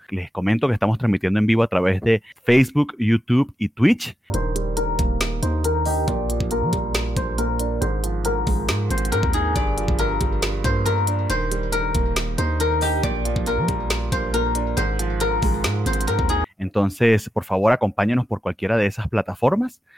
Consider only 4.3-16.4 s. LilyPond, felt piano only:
\new Staff \with { instrumentName = "Felt piano" } { \clef bass \time 4/4 \key bes \mixolydian \tempo 4 = 138 ees8 g8 ees8 bes4 ees'8 ees8 ees''8 | bes,8 f8 bes,8 g4 bes8 bes,8 d'8 | aes,8 f8 aes,8 aes4 c'8 aes,8 ees'8 | g,8 f8 g,8 g4 bes8 g,8 d'8 |
ees8 g8 ees8 bes4 ees'8 ees8 ees''8 | bes,8 f8 bes,8 g4 bes8 bes,8 d'8 | aes,8 f8 aes,8 aes4 c'8 aes,8 ees'8 | }